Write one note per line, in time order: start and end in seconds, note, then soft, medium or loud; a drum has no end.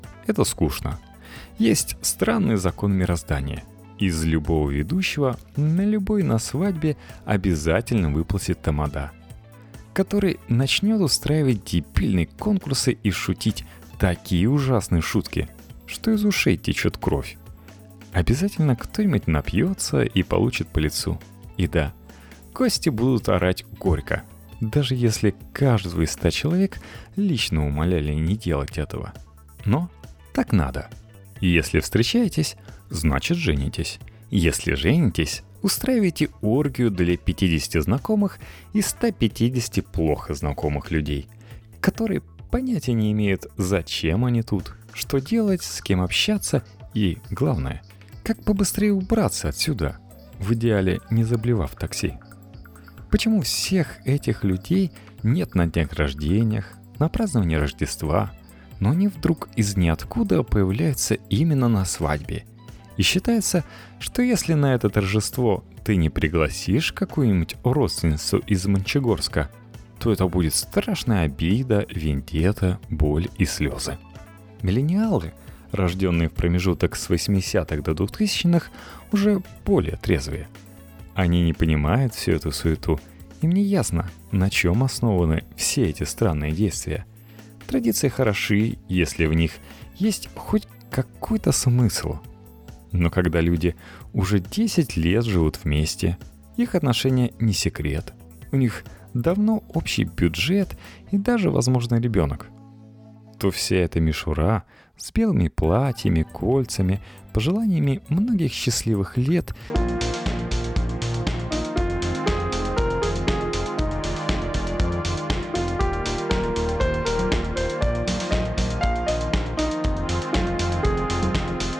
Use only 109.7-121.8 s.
109.70 117.78 D#3 medium
109.70 111.73 A#3 medium
109.70 119.80 F4 medium
109.74 109.96 A#1 loud
109.74 111.75 F3 medium
109.74 110.72 F4 medium
109.74 kick loud
109.74 closed hi-hat medium
109.88 closed hi-hat soft
110.01 110.11 A#1 medium
110.01 open hi-hat loud
110.14 open hi-hat medium
110.26 110.46 A#1 medium
110.26 kick loud
110.26 snare loud
110.26 closed hi-hat medium
110.39 closed hi-hat soft
110.51 110.72 A#1 medium
110.51 kick medium
110.51 open hi-hat loud
110.64 closed hi-hat medium
110.76 110.97 A#1 medium
110.76 kick loud
110.76 closed hi-hat medium
110.89 closed hi-hat soft
111.02 111.22 A#1 loud
111.02 open hi-hat loud
111.14 closed hi-hat medium
111.27 111.47 A#1 medium
111.27 kick loud
111.27 snare loud
111.27 closed hi-hat medium
111.39 closed hi-hat soft
111.51 111.62 A#1 medium
111.51 111.77 D#4 medium
111.51 open hi-hat loud
111.65 closed hi-hat medium
111.76 111.98 F1 loud
111.76 115.77 G#3 medium
111.76 113.77 C4 medium
111.76 112.28 F4 medium
111.76 kick loud
111.76 closed hi-hat medium
111.90 closed hi-hat soft
112.02 112.13 F1 medium
112.02 open hi-hat loud
112.15 closed hi-hat medium
112.26 112.48 F1 medium
112.26 112.79 G#4 loud
112.26 kick loud
112.26 snare loud
112.26 closed hi-hat soft
112.40 closed hi-hat soft
112.53 112.73 F1 medium
112.53 open hi-hat medium
112.65 closed hi-hat medium
112.77 112.99 F1 medium
112.77 113.03 A#4 loud
112.77 kick loud
112.77 closed hi-hat medium
112.90 closed hi-hat soft
113.02 113.24 F1 loud
113.02 113.08 G#4 loud
113.02 open hi-hat loud
113.16 closed hi-hat medium
113.27 113.49 F1 medium
113.27 113.80 G#4 loud
113.27 kick loud
113.27 snare loud
113.27 closed hi-hat soft
113.41 closed hi-hat soft
113.53 113.64 F1 medium
113.53 open hi-hat loud
113.66 closed hi-hat medium
113.78 114.00 F1 loud
113.78 114.75 D#4 medium
113.78 115.79 D5 medium
113.78 kick loud
113.78 closed hi-hat medium
113.91 closed hi-hat soft
114.04 114.14 F1 medium
114.04 open hi-hat loud
114.16 open hi-hat medium
114.29 114.50 F1 medium
114.29 kick loud
114.29 snare loud
114.29 closed hi-hat soft
114.42 closed hi-hat soft
114.54 114.75 F1 medium
114.54 kick medium
114.54 open hi-hat medium
114.67 closed hi-hat soft
114.80 115.00 F2 medium
114.80 kick loud
114.80 closed hi-hat soft
114.92 closed hi-hat soft
115.05 115.15 F1 medium
115.05 open hi-hat medium
115.17 closed hi-hat medium
115.30 115.40 F1 medium
115.30 kick loud
115.30 snare loud
115.30 closed hi-hat medium
115.43 closed hi-hat soft
115.54 115.76 F1 medium
115.54 115.81 F4 medium
115.54 open hi-hat medium
115.68 closed hi-hat soft
115.79 116.01 D#1 loud
115.79 117.80 G3 medium
115.79 119.80 A#3 medium
115.79 116.27 G4 medium
115.79 kick loud
115.79 closed hi-hat soft
115.93 closed hi-hat soft
116.06 116.16 D#1 medium
116.06 open hi-hat loud
116.18 closed hi-hat soft
116.30 116.52 D#1 medium
116.30 116.82 A#4 medium
116.30 kick loud
116.30 snare loud
116.30 closed hi-hat soft
116.30 high conga medium
116.44 closed hi-hat soft
116.56 116.77 D#1 medium
116.56 open hi-hat medium
116.69 closed hi-hat medium
116.80 117.02 D#1 medium
116.80 117.07 C5 loud
116.80 kick loud
116.80 closed hi-hat soft
116.94 closed hi-hat soft
117.05 117.27 D#1 medium
117.05 117.29 A#4 medium
117.05 open hi-hat loud
117.19 closed hi-hat soft
117.19 high conga medium
117.32 117.53 D#1 medium
117.32 kick loud
117.32 snare loud
117.32 closed hi-hat soft
117.44 closed hi-hat soft
117.56 117.67 D#1 medium
117.56 117.82 C5 medium
117.56 open hi-hat medium
117.70 closed hi-hat soft
117.81 118.03 A#1 loud
117.81 121.79 D#3 medium
117.81 119.82 F3 medium
117.81 118.33 D5 medium
117.81 kick loud
117.81 closed hi-hat soft
117.95 closed hi-hat soft
118.07 118.18 A#1 medium
118.07 open hi-hat loud
118.07 high conga medium
118.20 open hi-hat medium
118.31 118.53 A#1 medium
118.31 118.84 D#5 medium
118.31 kick loud
118.31 snare loud
118.31 closed hi-hat soft
118.31 high conga medium
118.45 closed hi-hat soft
118.58 118.78 A#1 medium
118.58 kick medium
118.58 open hi-hat loud
118.58 high conga medium
118.70 closed hi-hat soft
118.81 119.04 A#1 medium
118.81 119.08 F5 loud
118.81 kick loud
118.81 closed hi-hat medium
118.96 closed hi-hat soft
119.07 119.29 A#1 loud
119.07 119.31 D#5 medium
119.07 open hi-hat loud
119.21 closed hi-hat soft
119.34 119.54 A#1 medium
119.34 kick loud
119.34 snare loud
119.34 closed hi-hat soft
119.46 closed hi-hat soft
119.57 119.69 A#1 medium
119.57 120.05 D#4 loud
119.57 open hi-hat loud
119.71 closed hi-hat soft
119.84 120.05 F1 loud
119.84 121.79 G#3 medium
119.84 121.79 C4 medium
119.84 121.79 F4 medium
119.84 kick loud
119.84 closed hi-hat soft
119.97 closed hi-hat soft
120.09 120.19 F1 medium
120.09 open hi-hat loud
120.22 closed hi-hat medium
120.33 120.55 F1 medium
120.33 120.86 F4 medium
120.33 kick loud
120.33 snare loud
120.33 closed hi-hat soft
120.33 high conga medium
120.47 closed hi-hat soft
120.59 120.80 F1 medium
120.59 open hi-hat loud
120.72 closed hi-hat medium
120.83 121.05 F1 medium
120.83 121.79 G#4 medium
120.83 kick loud
120.83 closed hi-hat soft
120.97 closed hi-hat soft
121.10 121.30 F1 medium
121.10 open hi-hat loud
121.23 closed hi-hat medium
121.23 high conga medium
121.35 121.55 F1 medium
121.35 kick loud
121.35 snare loud
121.35 closed hi-hat medium
121.48 closed hi-hat soft
121.60 121.71 F1 medium
121.60 open hi-hat loud
121.73 closed hi-hat medium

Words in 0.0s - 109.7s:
это скучно. Есть странный закон мироздания. Из любого ведущего на любой на свадьбе обязательно выплатит тамада, который начнет устраивать дебильные конкурсы и шутить такие ужасные шутки, что из ушей течет кровь. Обязательно кто-нибудь напьется и получит по лицу. И да, гости будут орать горько, даже если каждого из ста человек лично умоляли не делать этого. Но так надо– если встречаетесь, значит женитесь. Если женитесь, устраивайте оргию для 50 знакомых и 150 плохо знакомых людей, которые понятия не имеют, зачем они тут, что делать, с кем общаться и, главное, как побыстрее убраться отсюда, в идеале не заблевав такси. Почему всех этих людей нет на днях рождениях, на праздновании Рождества, но они вдруг из ниоткуда появляются именно на свадьбе. И считается, что если на это торжество ты не пригласишь какую-нибудь родственницу из Мончегорска, то это будет страшная обида, вендета, боль и слезы. Миллениалы, рожденные в промежуток с 80-х до 2000-х, уже более трезвые. Они не понимают всю эту суету, им не ясно, на чем основаны все эти странные действия– Традиции хороши, если в них есть хоть какой-то смысл. Но когда люди уже 10 лет живут вместе, их отношения не секрет. У них давно общий бюджет и даже, возможно, ребенок. То вся эта мишура с белыми платьями, кольцами, пожеланиями многих счастливых лет